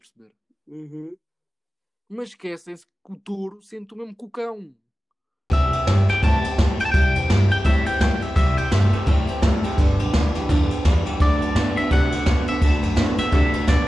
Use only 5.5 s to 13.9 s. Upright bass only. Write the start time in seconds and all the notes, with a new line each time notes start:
5.52 C2
5.73 E2
5.87 G2
6.09 muted upright bass stroke
6.23 A2
6.44 muted upright bass stroke
6.58 A2
6.79 muted upright bass stroke
6.94 C2
7.16 E2
7.30 G2
7.51 muted upright bass stroke
7.65 A2
7.87 muted upright bass stroke
8.01 A2
8.22 muted upright bass stroke
8.36 C2
8.57 E2
8.72 G2
8.93 muted upright bass stroke
9.07 A2
9.29 muted upright bass stroke
9.42 A2
9.64 muted upright bass stroke
9.78 G1
10.00 B1
10.13 D2
10.49 E2
10.71 muted upright bass stroke
10.85 E2
11.06 muted upright bass stroke
11.20 D2
11.41 F#2
11.55 A2
11.77 muted upright bass stroke
11.91 C3
12.12 muted upright bass stroke
12.26 B2
12.47 muted upright bass stroke
12.62 D2
12.83 F#2
12.97 A2
13.18 muted upright bass stroke
13.32 C3
13.54 muted upright bass stroke
13.68 B2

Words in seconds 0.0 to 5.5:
perceber? Uhum. Mas esquecem-se que o touro sente o mesmo que o cão.